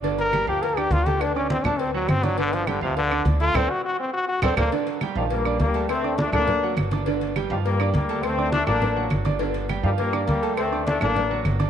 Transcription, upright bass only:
X:1
M:4/4
L:1/8
Q:1/4=205
K:Gm
V:1 name="Upright bass" clef=bass
G,,,3 D,,3 D,,2- | D,,3 D,,3 G,,,2- | G,,,3 D,,3 D,,2 | D,, z4 z D,, D,, |
z3 B,,,3 D,,2- | D,,3 D,,3 G,,,2- | G,,,3 G,,3 D,,2- | D,,3 A,,,3 G,,,2- |
G,,,3 G,,3 D,,2- | D,,3 A,,,3 G,,,2 |]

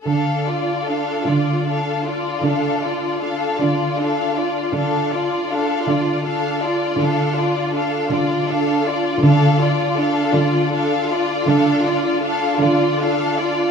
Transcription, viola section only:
X:1
M:12/8
L:1/8
Q:3/8=53
K:Dm
V:1 name="Viola section"
D F D F D F D F D F D F | D F D F D F D F D F D F | D F D F D F D F D F D F |]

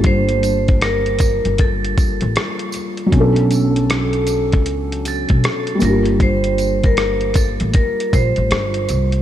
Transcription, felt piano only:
X:1
M:4/4
L:1/8
Q:"Swing 16ths" 1/4=78
K:Glyd
V:1 name="Felt piano"
[G,_B,D=FG]6- [G,B,DFG] z | [F,B,CDA]6- [F,B,CDA] [G,_B,D=FG]- | [G,_B,D=FG]6- [G,B,DFG] z |]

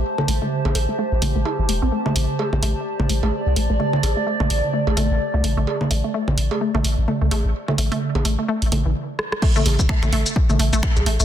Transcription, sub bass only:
X:1
M:4/4
L:1/16
Q:"Swing 16ths" 1/4=128
K:Am
V:1 name="Sub bass" clef=bass
z2 A,,, z2 A,,, A,,, z2 A,,, A,,, A,,, z G,,, E,,, A,,, | z2 A,,, z2 A,,, A,,, z2 A,,, A,,, A,,, z C,, A,,, A,,, | z2 A,,, z2 A,,, A,,, z2 A,,, A,,, A,,, z C,, A,,, A,,, | z2 A,,, z2 A,,, A,,, z2 A,,, A,,, A,,, z C,, A,,, A,,, |
z2 A,,, z2 A,,, A,,, z2 A,,, A,,, A,,, z4 | z2 A,,, z2 A,,, A,,, z2 A,,, A,,, A,,, z C,, A,,, A,,, |]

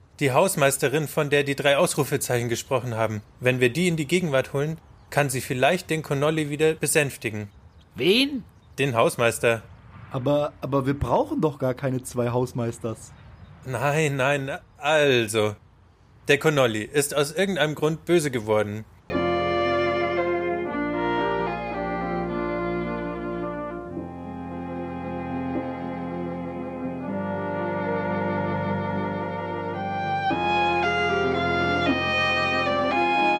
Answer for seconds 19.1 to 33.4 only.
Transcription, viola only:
X:1
M:3/4
L:1/8
Q:1/4=114
K:Fdor
V:1 name="Viola"
F A F A F A | D F D F D F | D F D F D F | C6- |
C6 | D6- | D4- D z | F2 A A3 |
G4 F2 |]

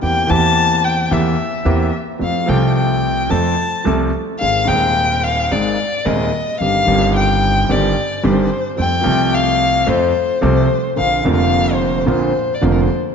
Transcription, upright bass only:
X:1
M:4/4
L:1/8
Q:1/4=110
K:Fmix
V:1 name="Upright bass" clef=bass
=E,, E,,3 E,, z E,, z | F,, C,,3 F,, z C,, z | _A,,, E,,3 A,,, z E,, z | G,,, G,,,3 G,,, z G,,, z |
F,, C,,3 F,, z C,, z | B,,, F,,,3 B,,, z F,,, z |]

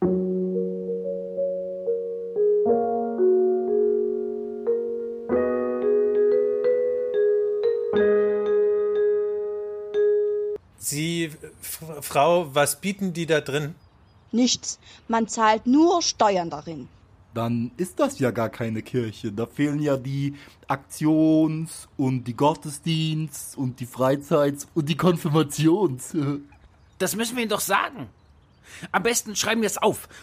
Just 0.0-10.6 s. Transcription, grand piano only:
X:1
M:4/4
L:1/8
Q:1/4=91
K:F#
V:1 name="Grand piano"
[F,FAc]8 | [A,Ace]8 | [B,FGd]8 | [G,GBd]8 |]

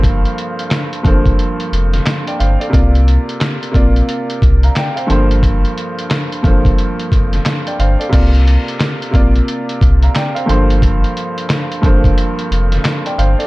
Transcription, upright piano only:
X:1
M:4/4
L:1/16
Q:"Swing 16ths" 1/4=89
K:Gm
V:1 name="Upright piano"
z12 z [dg] [cf] [Ad]- | [Ad] z8 z2 [fb] [dg] [cf]2 z | z12 z [dg] [cf] [Ad]- | [Ad] z8 z2 [fb] [dg] [cf]2 z |
z12 z [dg] [cf] [Ad] |]
V:2 name="Upright piano"
[G,,F,B,Ac]4 z2 [G,,F,B,Ac]4 z6 | [C,B,Fd]4 z2 [C,B,Fd]4 z4 [G,,F,B,Ac]2- | [G,,F,B,Ac]4 z2 [G,,F,B,Ac]4 z6 | [C,B,Fd]4 z2 [C,B,Fd]4 z4 [G,,F,B,Ac]2- |
[G,,F,B,Ac]4 z2 [G,,F,B,Ac]4 z6 |]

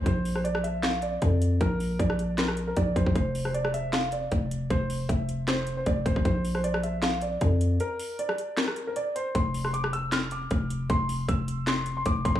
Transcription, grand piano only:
X:1
M:4/4
L:1/16
Q:1/4=155
K:Bblyd
V:1 name="Grand piano"
c3 c d2 e2 f2 d6 | B4 d4 B3 B d2 c2 | c3 c d2 e2 f2 d6 | c4 e4 c3 c d2 c2 |
c3 c d2 e2 f2 d6 | B4 d4 B3 B d2 c2 | c'3 c' d'2 e'2 f'2 d'6 | c'4 e'4 c'3 c' d'2 c'2 |]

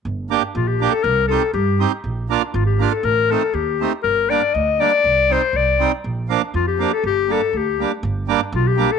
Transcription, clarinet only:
X:1
M:2/4
L:1/16
Q:1/4=120
K:Gm
V:1 name="Clarinet"
z4 F G2 A | B2 A2 G3 z | z4 F G2 A | B2 A2 G3 z |
B2 d2 e2 d2- | d2 c2 d3 z | z4 F G2 A | G2 A2 G3 z |
z4 F G2 A |]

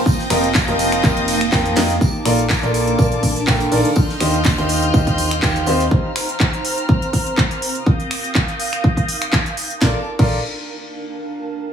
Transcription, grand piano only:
X:1
M:4/4
L:1/16
Q:"Swing 16ths" 1/4=123
K:Bb
V:1 name="Grand piano"
z2 [F,FGBe] z2 [F,FGBe]3 [F,FGBe]3 z [F,FGBg]2 [B,FGBe] z | z2 [B,FABd] z2 [B,FABd]3 [B,FABd]3 z [B,FABg]2 [E,FABd] z | z2 [E,FGce] z2 [E,FGce]3 [E,FGce]3 z [E,FGcg]2 [CFGce] z | z16 |
z16 | [FABd] z2 [FABd]2 z8 z3 |]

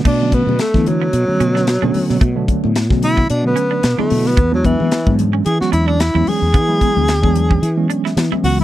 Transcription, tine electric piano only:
X:1
M:4/4
L:1/16
Q:"Swing 16ths" 1/4=111
K:Bdor
V:1 name="Tine electric piano" clef=bass
z [D,F,A,B,C]3 z [D,F,A,B,D]3 z [D,F,A,B,C]3 z [D,F,A,B,C]3 | z [D,F,A,B,D]3 z [D,F,A,B,C]3 z [D,F,A,B,C]3 z [D,F,A,B,E]3 | z [E,F,G,B,D]3 z [E,F,G,B,D]3 z [E,F,G,B,C]3 z [E,F,G,B,C]3 | z [E,F,G,B,E]3 z [E,F,G,B,D]3 z [E,F,G,B,C]3 z [E,F,G,B,C]3 |]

